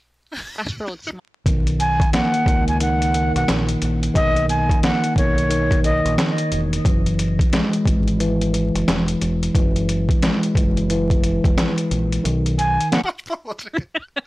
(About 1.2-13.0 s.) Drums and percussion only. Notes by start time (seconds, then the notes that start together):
1.46 kick, closed hi-hat
1.67 closed hi-hat
1.80 closed hi-hat
2.00 kick, closed hi-hat
2.13 snare, closed hi-hat
2.34 closed hi-hat
2.46 kick, closed hi-hat
2.68 closed hi-hat
2.80 closed hi-hat
3.02 closed hi-hat
3.14 closed hi-hat
3.36 closed hi-hat
3.48 snare, closed hi-hat
3.69 closed hi-hat
3.82 closed hi-hat
4.03 closed hi-hat
4.15 kick, closed hi-hat
4.36 closed hi-hat
4.49 closed hi-hat
4.69 kick, closed hi-hat
4.83 snare, closed hi-hat
5.04 closed hi-hat
5.16 kick, closed hi-hat
5.38 closed hi-hat
5.51 closed hi-hat
5.71 kick, closed hi-hat
5.84 closed hi-hat
6.06 closed hi-hat
6.18 snare, closed hi-hat
6.38 closed hi-hat
6.52 closed hi-hat
6.73 closed hi-hat
6.85 kick, closed hi-hat
7.06 closed hi-hat
7.19 closed hi-hat
7.39 kick, closed hi-hat
7.53 snare, closed hi-hat
7.73 closed hi-hat
7.86 kick, closed hi-hat
8.08 closed hi-hat
8.20 closed hi-hat
8.41 closed hi-hat
8.54 closed hi-hat
8.75 closed hi-hat
8.88 snare, closed hi-hat
9.08 closed hi-hat
9.21 closed hi-hat
9.43 closed hi-hat
9.55 kick, closed hi-hat
9.76 closed hi-hat
9.89 closed hi-hat
10.09 kick, closed hi-hat
10.22 snare, closed hi-hat
10.43 closed hi-hat
10.55 kick, closed hi-hat
10.77 closed hi-hat
10.90 closed hi-hat
11.10 kick, closed hi-hat
11.24 closed hi-hat
11.44 kick, closed hi-hat
11.58 snare, closed hi-hat
11.78 closed hi-hat
11.91 closed hi-hat
12.12 closed hi-hat
12.25 closed hi-hat
12.46 closed hi-hat
12.59 closed hi-hat
12.80 closed hi-hat
12.92 snare, closed hi-hat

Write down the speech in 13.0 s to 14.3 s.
Parte pra outra.